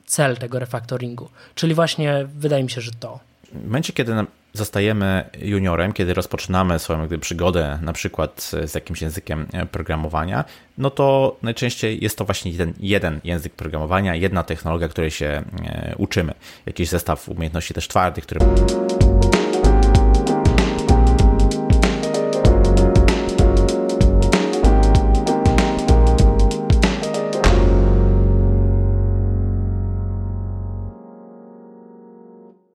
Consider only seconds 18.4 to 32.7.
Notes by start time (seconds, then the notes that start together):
Already playing: F#3
18.40 F#1 G#3 A#3 C#4 F4
18.57 closed hi-hat
18.68 closed hi-hat
18.89 closed hi-hat
19.01 F#1, kick, closed hi-hat
19.21 F4 A#4, closed hi-hat
19.32 D#4 G#4, snare, closed hi-hat
19.52 C#4 F#4, closed hi-hat
19.63 G#1 D#3 G#3 A#3 C4 G4, closed hi-hat
19.83 closed hi-hat
19.95 kick, closed hi-hat
20.15 closed hi-hat
20.26 D#3 G#3 A#3 C4 G4, closed hi-hat
20.45 A#1, kick, snare, closed hi-hat
20.58 snare, closed hi-hat
20.77 muted fingered electric bass stroke, closed hi-hat
20.87 A#1 D#3 G#3 A#3 C4 G4, kick, closed hi-hat
21.07 closed hi-hat
21.19 G1, kick, closed hi-hat
21.40 closed hi-hat
21.51 closed hi-hat
21.70 kick, closed hi-hat
21.82 snare, closed hi-hat
22.02 A#4 D#5, closed hi-hat
22.14 G#4 D5, closed hi-hat
22.33 G4 C5, closed hi-hat
22.43 F#1 F#3 G#3 A#3 C#4 F4, kick, closed hi-hat
22.65 closed hi-hat
22.76 F#3 G#3 A#3 C#4 F4, closed hi-hat
22.96 F1, kick, closed hi-hat
23.08 snare, closed hi-hat
23.27 muted fingered electric bass stroke, closed hi-hat
23.38 F#1 F#3 G#3 A#3 C#4 F4, kick, closed hi-hat
23.57 closed hi-hat
23.69 closed hi-hat
23.89 closed hi-hat
24.01 F#1, kick, closed hi-hat
24.20 F4 A#4, closed hi-hat
24.32 D#4 G#4, snare, closed hi-hat
24.52 C#4 F#4, closed hi-hat
24.63 G#1 D#3 G#3 A#3 C4 G4, closed hi-hat
24.83 closed hi-hat
24.95 kick, closed hi-hat
25.15 closed hi-hat
25.26 D#3 G#3 A#3 C4 G4, closed hi-hat
25.46 A#1, kick, snare, closed hi-hat
25.58 snare, closed hi-hat
25.77 muted fingered electric bass stroke, closed hi-hat
25.87 A#1 D#3 G#3 A#3 C4 G4, kick, closed hi-hat
26.07 closed hi-hat
26.18 G1, kick, closed hi-hat
26.39 closed hi-hat
26.51 closed hi-hat
26.70 kick, closed hi-hat
26.82 snare, closed hi-hat
27.02 A#4 D#5, closed hi-hat
27.14 G#4 D5, closed hi-hat
27.33 G4 C5, closed hi-hat
27.40 F#3 G#3
27.45 F#1 A#3 C#4, snare, clap, floor tom
27.50 F4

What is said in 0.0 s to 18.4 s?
cel tego refaktoringu. Czyli właśnie wydaje mi się, że to. W momencie, kiedy zostajemy juniorem, kiedy rozpoczynamy swoją przygodę na przykład z jakimś językiem e, programowania, no to najczęściej jest to właśnie jeden, język programowania, jedna technologia, której się e, uczymy. Jakiś zestaw umiejętności też twardych, które